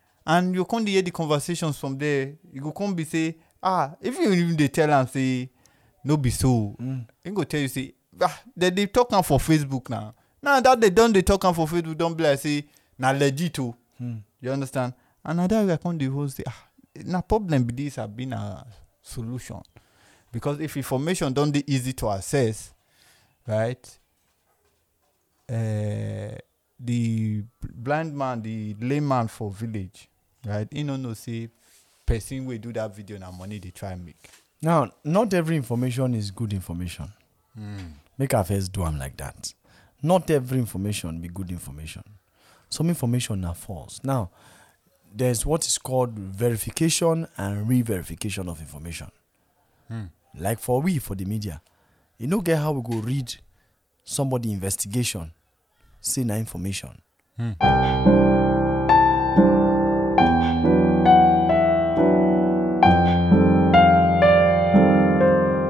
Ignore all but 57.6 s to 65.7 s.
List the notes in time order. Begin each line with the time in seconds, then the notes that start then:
57.61 C2 G5
58.05 E3 G3 D4 C5
58.89 A5
59.36 E3 G3 D4 C5
60.18 E2 G5
60.64 E3 F#3 D4 B4
61.06 F#5
61.49 E5
61.97 E3 F#3 D4 B4
62.83 F2 G5
63.31 D#3 G3 C4 A4
63.74 F5
64.22 D5
64.74 D#3 G3 C4 A4
65.21 C5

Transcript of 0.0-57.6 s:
and you come dey hear the conversations from there you go come be say ah if you even dey tell am say no be so. Mm. go tell you say ah dem dey talk am for facebook now. Now that they don dey talk am for facebook don be like say na legit o Mm. you understand? And na that way i come dey hold say ah na problem be this abi na solution. Because if information don dey easy to access right uh, the blind man the layman for village right he no know say person wey do that video na money dey try make. Now, not every information is good information. Mm. Make our first do am like that. Not every information be good information. Some information are false. Now, there's what is called verification and re-verification of information. Mm. Like for we, for the media, you know get how we go read somebody investigation, say na information. Mm.